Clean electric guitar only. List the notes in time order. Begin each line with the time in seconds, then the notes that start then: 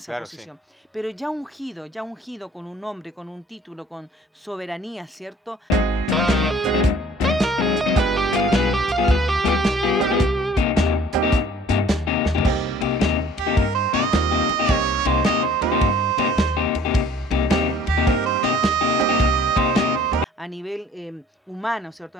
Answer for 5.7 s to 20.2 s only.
6.08 G#2 F#3 C4 D#4
6.28 G#2 F#3 C4 D#4
6.47 muted clean electric guitar stroke
6.74 G#2 F#3 C4 D#4
7.20 G#2 F#3 C4 D#4
7.31 muted clean electric guitar stroke
7.40 muted clean electric guitar stroke
7.58 G#2 F#3 C4 D#4
7.76 muted clean electric guitar stroke
7.86 G#2 F#3 C4 D#4
8.32 G3 B3 F4 G#4
8.51 G3 B3 F4 G#4
8.70 muted clean electric guitar stroke
8.98 G3 B3 F4 G#4
9.44 G3 B3 F4 G#4
9.55 muted clean electric guitar stroke
9.65 muted clean electric guitar stroke
9.83 G3 B3 F4 G#4
10.01 muted clean electric guitar stroke
10.11 G3 B3 F4 G#4
10.57 C3 A#3 D#4 G4
10.76 C3 A#3 D#4 G4
10.95 muted clean electric guitar stroke
11.23 C3 A#3 D#4 G4
11.69 C3 A#3 D#4 G4
11.80 muted clean electric guitar stroke
11.89 muted clean electric guitar stroke
12.07 C3 A#3 D#4 G4
12.25 muted clean electric guitar stroke
12.35 C3 A#3 D#4 G4
12.81 C3 A#3 D#4 G4
13.00 C3 A#3 D#4 G4
13.18 muted clean electric guitar stroke
13.46 C3 A#3 D#4 G4
13.93 C3 A#3 D#4 G4
14.03 muted clean electric guitar stroke
14.13 muted clean electric guitar stroke
14.31 C3 A#3 D#4 G4
14.50 muted clean electric guitar stroke
14.59 C3 A#3 D#4 G4
15.05 C3 A#3 D#4 G4
15.25 C3 A#3 D#4 G4
15.43 muted clean electric guitar stroke
15.72 C3 A#3 D#4 G4
16.18 C3 A#3 D#4 G4
16.29 muted clean electric guitar stroke
16.38 muted clean electric guitar stroke
16.57 C3 A#3 D#4 G4
16.75 muted clean electric guitar stroke
16.85 C3 A#3 D#4 G4
17.31 C3 A#3 D#4 G4
17.50 C3 A#3 D#4 G4
17.69 muted clean electric guitar stroke
17.97 C3 A#3 D#4 G4
18.43 C3 A#3 D#4 G4
18.53 muted clean electric guitar stroke
18.63 muted clean electric guitar stroke
18.81 C3 A#3 D#4 G4
18.99 muted clean electric guitar stroke
19.09 C3 A#3 D#4 G4
19.56 C3 A#3 D#4 G4
19.75 C3 A#3 D#4 G4
19.94 muted clean electric guitar stroke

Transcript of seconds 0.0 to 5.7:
esa posición. Pero ya ungido, ya ungido con un nombre, con un título, con soberanía, ¿cierto?